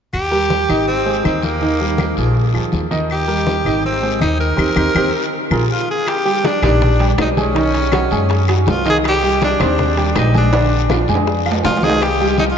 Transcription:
0.13 upright bass D#2, tenor saxophone G4, high conga, long guiro, claves
0.31 grand piano G3 G4 A#4, high conga
0.50 high conga, short guiro
0.69 upright bass G#1, grand piano D#3 D#4 D#5, high conga, short guiro, claves
0.87 tenor saxophone C4, high conga, long guiro
1.06 grand piano G#3 G#4 C5, high conga
1.24 upright bass D#2, grand piano D#3 D#4 D#5, tenor saxophone C4, high conga, short guiro, claves
1.43 tenor saxophone A#3, high conga, short guiro
1.61 grand piano D#3 D#4 D#5, high conga, long guiro
1.80 grand piano G3 G4 A#4, high conga
1.98 high conga, short guiro, claves
2.17 upright bass A#1, grand piano F3 F4 G#4, high conga, short guiro
2.35 high conga, long guiro
2.54 upright bass D2, grand piano F3 F4 G#4, high conga, claves
2.72 upright bass D#2, high conga, short guiro
2.91 grand piano D#3 D#4 D#5, high conga, short guiro
3.10 tenor saxophone G4, high conga, long guiro, claves
3.28 grand piano G3 G4 A#4, high conga
3.47 high conga, short guiro
3.65 upright bass G#1, grand piano D#3 D#4 D#5, high conga, short guiro, claves
3.84 tenor saxophone C4, high conga, long guiro
4.03 grand piano G#3 G#4 C5, high conga
4.21 upright bass D#2, grand piano D#3 D#4 D#5, tenor saxophone D#4, high conga, short guiro, claves
4.40 tenor saxophone A#4, short guiro
4.57 upright bass D#2, grand piano C4 D#4 G4, high conga, long guiro, claves
4.76 upright bass D#2, grand piano C4 D#4 G4, high conga, long guiro, claves
4.95 upright bass D#2, grand piano C4 D#4 G4, high conga, long guiro, claves
5.51 upright bass A#1, grand piano F4 G#4 A#4, high conga, long guiro, claves
5.72 tenor saxophone F4
5.91 tenor saxophone G#4
6.07 tenor saxophone G4, high bongo, high conga, high timbale, long guiro, claves
6.25 grand piano G3 G4 G5, high conga
6.44 tenor saxophone D4, high bongo, high conga, high timbale, low timbale, short guiro
6.62 upright bass A#1, grand piano D#3 G4 D5, tenor saxophone D4, high conga, low conga, high timbale, short guiro, claves
6.82 high bongo, high conga, low conga, long guiro
7.00 grand piano G3 G4 G5, high conga, high timbale
7.18 upright bass B1, tenor saxophone D#4, high bongo, low bongo, high conga, high timbale, low timbale, short guiro, claves
7.37 grand piano G#3 G#4 G#5, tenor saxophone C#4, high conga, short guiro
7.55 grand piano D#3 D#4 D#5, high bongo, high conga, high timbale, long guiro
7.74 high conga, high timbale
7.92 grand piano F#3 F#4 F#5, high bongo, high conga, high timbale, low timbale, short guiro, claves
8.11 upright bass F#2, grand piano G#3 G#4 G#5, high bongo, high conga, short guiro
8.29 high bongo, high conga, high timbale, long guiro
8.48 grand piano F#3 F#4 F#5, high bongo, high conga, high timbale, claves
8.66 upright bass C2, high bongo, low bongo, high conga, low timbale, short guiro
8.70 tenor saxophone F4
8.85 grand piano D#3 D#4 D#5, high bongo, high conga, high timbale, short guiro
8.90 tenor saxophone G#4
9.04 high bongo, high conga, high timbale, long guiro, claves
9.08 tenor saxophone G4
9.23 grand piano G3 G4 G5, high conga
9.41 tenor saxophone D4, high bongo, high conga, high timbale, low timbale, short guiro
9.59 upright bass D#2, grand piano D#3 C4 C5, tenor saxophone D4, high conga, low conga, high timbale, short guiro, claves
9.78 high bongo, high conga, low conga, long guiro
9.97 grand piano G3 G4 G5, high conga, high timbale
10.16 upright bass A#1, tenor saxophone D#4, high bongo, low bongo, high conga, high timbale, low timbale, short guiro, claves
10.34 grand piano G#3 G#4 G#5, tenor saxophone D4, high conga, short guiro
10.53 grand piano D3 D4 D5, high bongo, high conga, high timbale, long guiro
10.71 high conga
10.90 grand piano F3 F4 F5, high bongo, high conga, high timbale, short guiro, claves
11.08 upright bass F2, grand piano G#3 G#4 G#5, high bongo, high conga, short guiro
11.15 high timbale
11.27 high bongo, high conga, long guiro
11.45 grand piano F3 F4 F5, high bongo, high conga, claves
11.52 low timbale
11.64 upright bass C2, tenor saxophone F4, high bongo, low bongo, high conga, low timbale, short guiro
11.77 low timbale
11.82 grand piano D#3 D#4 D#5, tenor saxophone G#4, high bongo, high conga, short guiro
11.90 low timbale
12.01 tenor saxophone G4, high bongo, high conga, high timbale, long guiro, claves
12.20 grand piano G3 G4 G5, high conga
12.38 tenor saxophone D#4, high bongo, high conga, high timbale, low timbale, short guiro
12.51 tenor saxophone F4

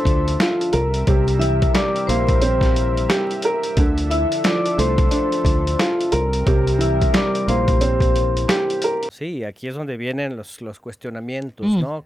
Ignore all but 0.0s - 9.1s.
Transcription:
Already playing: upright piano D3 F3 A3 D4 E4, analog synth pad F3 D4 A4 E5, vibraphone C5 C6
0.05 fingered electric bass D2, kick, closed hi-hat
0.28 closed hi-hat
0.40 upright piano F4, finger snap, snare, closed hi-hat
0.61 closed hi-hat
0.73 fingered electric bass C2, analog synth pad G3 C4 A#4 E5, upright piano A#4, closed hi-hat
0.94 closed hi-hat
1.07 fingered electric bass C2, upright piano C3, kick, closed hi-hat
1.28 closed hi-hat
1.39 upright piano E3, vibraphone E5 E6, closed hi-hat
1.62 kick, closed hi-hat
1.73 upright piano G3, vibraphone D5 D6, finger snap, snare, closed hi-hat
1.96 closed hi-hat
2.07 fingered electric bass A#1, upright piano A#3, vibraphone C5 C6, closed hi-hat
2.28 kick, closed hi-hat
2.42 upright piano C4, closed hi-hat
2.61 kick, snare, closed hi-hat
2.76 closed hi-hat
2.97 closed hi-hat
3.09 upright piano G4, finger snap, snare, closed hi-hat
3.31 closed hi-hat
3.42 upright piano A#4, closed hi-hat
3.63 closed hi-hat
3.77 fingered electric bass D2, upright piano D3, analog synth pad F3 D4 A4, kick, closed hi-hat
3.98 closed hi-hat
4.10 upright piano E4, vibraphone E5 E6, closed hi-hat
4.32 closed hi-hat
4.44 upright piano F3, vibraphone D5 D6, finger snap, snare, closed hi-hat
4.66 closed hi-hat
4.78 fingered electric bass C2, upright piano A3, vibraphone C5 C6, closed hi-hat
4.98 kick, closed hi-hat
5.11 upright piano D4, closed hi-hat
5.32 closed hi-hat
5.45 fingered electric bass D2, kick, closed hi-hat
5.67 closed hi-hat
5.79 upright piano F4, finger snap, snare, closed hi-hat
6.01 closed hi-hat
6.12 fingered electric bass C2, analog synth pad G3 C4 A#4, upright piano A#4, closed hi-hat
6.33 closed hi-hat
6.47 fingered electric bass C2, upright piano C3, kick, closed hi-hat
6.67 closed hi-hat
6.78 upright piano E3, vibraphone E5 E6, closed hi-hat
7.01 kick, closed hi-hat
7.13 upright piano G3, vibraphone D5 D6, finger snap, snare, closed hi-hat
7.35 closed hi-hat
7.48 fingered electric bass A#1, upright piano A#3, vibraphone C5 C6, closed hi-hat
7.68 kick, closed hi-hat
7.81 upright piano C4, closed hi-hat
8.00 kick, closed hi-hat
8.16 closed hi-hat
8.37 closed hi-hat
8.48 upright piano G4, finger snap, snare, closed hi-hat
8.70 closed hi-hat
8.82 upright piano A#4, closed hi-hat
9.03 closed hi-hat

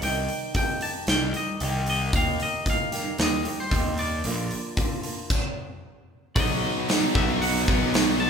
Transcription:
0.01 picked electric bass C2, steel-string acoustic guitar C3 D#3 G3 D#4 G4, clean electric guitar G5, open hi-hat
0.29 open hi-hat
0.54 steel-string acoustic guitar D#3 G3 D#4 G4, clean electric guitar G5, kick, open hi-hat
0.81 steel-string acoustic guitar D#4 G4, clean electric guitar A5, open hi-hat
0.85 steel-string acoustic guitar G3
1.07 picked electric bass C2, steel-string acoustic guitar D#3 G3 D#4, clean electric guitar G5, snare, open hi-hat
1.11 steel-string acoustic guitar G4
1.34 steel-string acoustic guitar G3 D#4 G4, clean electric guitar D#5, open hi-hat
1.60 picked electric bass C2, steel-string acoustic guitar C3 D#3 G3 D#4 G4, open hi-hat
1.86 clean electric guitar D#5, open hi-hat
2.13 picked electric bass D#2, steel-string acoustic guitar D#3 A#3 D#4 G4, clean electric guitar F5, kick, open hi-hat
2.40 clean electric guitar D#5, open hi-hat
2.65 steel-string acoustic guitar D#3 A#3 D#4 G4, kick, open hi-hat
2.70 clean electric guitar F5
2.92 steel-string acoustic guitar A#3 D#4 G4, snare, open hi-hat
3.18 picked electric bass D#2, steel-string acoustic guitar D#3 A#3 D#4 G4, snare, open hi-hat
3.22 clean electric guitar D#5
3.44 steel-string acoustic guitar A#3 D#4 G4, open hi-hat
3.60 clean electric guitar C5
3.70 picked electric bass D#2, steel-string acoustic guitar D#3 A#3 D#4 G4, kick, open hi-hat
3.98 clean electric guitar D5, open hi-hat
4.24 picked electric bass A#1, steel-string acoustic guitar A#2 D3 A#3 D4 F4, open hi-hat
4.51 open hi-hat
4.76 steel-string acoustic guitar D3 A#3 D4 F4, kick, open hi-hat
5.02 steel-string acoustic guitar A#3 D4 F4, open hi-hat
5.30 kick, crash
6.36 picked electric bass B1, overdriven electric guitar B2 F#3 B3 D#4, clean electric guitar D#5, kick, open hi-hat
6.63 overdriven electric guitar B2 F#3 B3 D#4
6.89 overdriven electric guitar B2 F#3 B3 D#4, snare, open hi-hat
7.15 picked electric bass B1, overdriven electric guitar B2 F#3 B3 D#4, clean electric guitar E5, kick
7.42 overdriven electric guitar B2 F#3 B3 D#4, clean electric guitar F#5, open hi-hat
7.68 picked electric bass B1, overdriven electric guitar B2 F#3 B3 D#4, kick
7.94 overdriven electric guitar B2 F#3 B3 D#4, snare, open hi-hat
8.20 overdriven electric guitar B2 F#3 B3 D#4, clean electric guitar A5

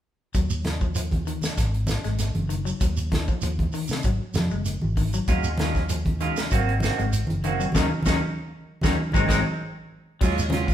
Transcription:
0.34 fingered electric bass D#2, clean electric guitar F#3, kick, closed hi-hat, shekere
0.50 fingered electric bass D#2, shekere
0.65 snare, closed hi-hat, high conga
0.81 clean electric guitar F3, kick, shekere
0.95 clean electric guitar F3, closed hi-hat, shekere
1.11 kick, closed hi-hat, high conga
1.26 clean electric guitar D#3, closed hi-hat, shekere
1.42 snare, closed hi-hat, high conga, shekere
1.57 fingered electric bass G#1, muted clean electric guitar stroke, kick, snare, closed hi-hat, shekere
1.74 closed hi-hat
1.87 snare, closed hi-hat, high conga, shekere
2.04 fingered electric bass G#1, clean electric guitar G#3, snare, closed hi-hat, shekere
2.18 snare, closed hi-hat, shekere
2.35 fingered electric bass F#1, closed hi-hat, high conga
2.49 clean electric guitar D#3, closed hi-hat, shekere
2.65 clean electric guitar F#3, shekere
2.81 fingered electric bass D#2, clean electric guitar F#3, kick, closed hi-hat, shekere
2.97 closed hi-hat, shekere
3.12 clean electric guitar D#3, kick, snare, closed hi-hat, high conga
3.28 clean electric guitar F3, kick, shekere
3.41 fingered electric bass D#2, clean electric guitar F3, closed hi-hat, shekere
3.59 kick, closed hi-hat, high conga
3.72 clean electric guitar D#3, open hi-hat, shekere
3.88 fingered electric bass C3, snare, shekere
4.03 fingered electric bass G#1, clean electric guitar F#3, kick, closed hi-hat, shekere
4.34 fingered electric bass F2, snare, closed hi-hat, high conga, shekere
4.50 fingered electric bass F#1, clean electric guitar G#3, shekere
4.65 closed hi-hat, shekere
4.81 fingered electric bass G#1, high conga
4.97 clean electric guitar D#3, kick, open hi-hat, shekere
5.13 clean electric guitar F#3, closed hi-hat, shekere
5.28 fingered electric bass D#2, clean electric guitar F#3 G#3 C#4 F4, kick, closed hi-hat, shekere
5.44 fingered electric bass D#2, shekere
5.58 clean electric guitar D#3 F#3 G#3 C#4 F4, snare, closed hi-hat, high conga
5.75 clean electric guitar F3, kick, snare, shekere
5.89 clean electric guitar F3, closed hi-hat, shekere
6.05 kick, closed hi-hat, high conga
6.20 clean electric guitar D#3 F#3 G#3 C#4 F4, closed hi-hat, shekere
6.37 snare, closed hi-hat, shekere
6.51 fingered electric bass G#1, clean electric guitar D#3 F#3 A#3 C4 F#4, kick, closed hi-hat, shekere
6.69 closed hi-hat
6.80 clean electric guitar D#3 A#3 C4 F#4, closed hi-hat, high conga, shekere
6.84 snare
6.98 fingered electric bass G#1, clean electric guitar G#3, closed hi-hat, shekere
7.13 closed hi-hat, shekere
7.27 fingered electric bass F#1, closed hi-hat, high conga
7.44 clean electric guitar D#3 A#3 C4 F#4, closed hi-hat, shekere
7.60 clean electric guitar F#3, shekere
7.72 fingered electric bass D#2, clean electric guitar C#3 D#3 F#3 A#3 C#4 D#4, kick, high conga, shekere
7.76 snare
8.03 fingered electric bass D#2, clean electric guitar D#3 F#3 D#4, kick, high conga, shekere
8.07 clean electric guitar C#3 A#3 C#4, snare
8.81 fingered electric bass D#2, clean electric guitar C#3 D#3 F#3 A#3 C#4 D#4, kick, snare, high conga, shekere
9.12 fingered electric bass G#1, clean electric guitar D#3 F#3 G#3 C4 D#4, kick, high conga, shekere
9.27 fingered electric bass G#1, clean electric guitar D#3 F#3 G#3 C4 D#4, kick, snare, high conga, shekere
10.21 fingered electric bass D#2, clean electric guitar F#3 G#3 C#4 F4, tine electric piano F#3 G#3 C#4 F4, kick, crash, shekere
10.38 closed hi-hat, shekere
10.50 clean electric guitar C#3 F#3 C#4 F4, tine electric piano F#3 G#3 C#4 F4, muted clean electric guitar stroke, snare, closed hi-hat, high conga
10.67 muted clean electric guitar stroke, kick, closed hi-hat, shekere

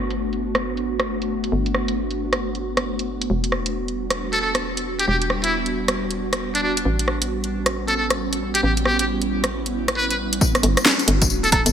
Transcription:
Already playing: fm bass G1, ambient pad A3 B3 D4 F#4
0.10 closed hi-hat
0.33 closed hi-hat
0.55 cross-stick, closed hi-hat
0.77 closed hi-hat
1.00 cross-stick, closed hi-hat
1.22 closed hi-hat
1.44 closed hi-hat
1.52 fm bass G1
1.66 closed hi-hat
1.74 cross-stick
1.88 closed hi-hat
2.11 closed hi-hat
2.33 cross-stick, closed hi-hat
2.55 closed hi-hat
2.77 cross-stick, closed hi-hat
2.99 closed hi-hat
3.22 closed hi-hat
3.30 fm bass E1, ambient pad G3 D4 F#4
3.44 closed hi-hat
3.52 cross-stick
3.66 closed hi-hat
3.88 closed hi-hat
4.10 cross-stick, closed hi-hat
4.33 muted trumpet A4, closed hi-hat
4.41 muted trumpet A4
4.55 cross-stick, closed hi-hat
4.77 closed hi-hat
4.99 muted trumpet G4, closed hi-hat
5.08 fm bass E1, muted trumpet G4
5.22 closed hi-hat
5.30 cross-stick
5.44 muted trumpet E4, closed hi-hat
5.66 closed hi-hat
5.88 cross-stick, closed hi-hat
6.11 closed hi-hat
6.33 cross-stick, closed hi-hat
6.55 muted trumpet D4, closed hi-hat
6.63 muted trumpet D4
6.77 closed hi-hat
6.85 fm bass A1, ambient pad G3 B3 C#4
6.99 closed hi-hat
7.08 cross-stick
7.22 closed hi-hat
7.44 closed hi-hat
7.66 cross-stick, closed hi-hat
7.88 muted trumpet A4, closed hi-hat
7.96 muted trumpet A4
8.10 cross-stick, closed hi-hat
8.33 closed hi-hat
8.55 muted trumpet G4, closed hi-hat
8.63 fm bass A1, ambient pad E4, muted trumpet G4
8.77 closed hi-hat
8.85 muted trumpet G4, cross-stick
8.99 muted trumpet G4, closed hi-hat
9.22 closed hi-hat
9.44 cross-stick, closed hi-hat
9.66 closed hi-hat
9.88 cross-stick, closed hi-hat
9.97 muted trumpet B4
10.11 muted trumpet B4, closed hi-hat
10.33 closed hi-hat
10.41 ambient pad A3 B3 D4 F#4, kick, tambourine
10.55 cross-stick, closed hi-hat, tambourine
10.63 fm bass G1, open hi-hat
10.77 cross-stick, closed hi-hat, tambourine
10.86 snare, tambourine
10.99 closed hi-hat, tambourine
11.08 fm bass G1, open hi-hat
11.22 kick, closed hi-hat, tambourine
11.30 fm bass D1, tambourine
11.44 muted trumpet A4, closed hi-hat, tambourine
11.52 muted trumpet A4, kick, open hi-hat, high woodblock
11.66 fm bass G1, closed hi-hat, tambourine

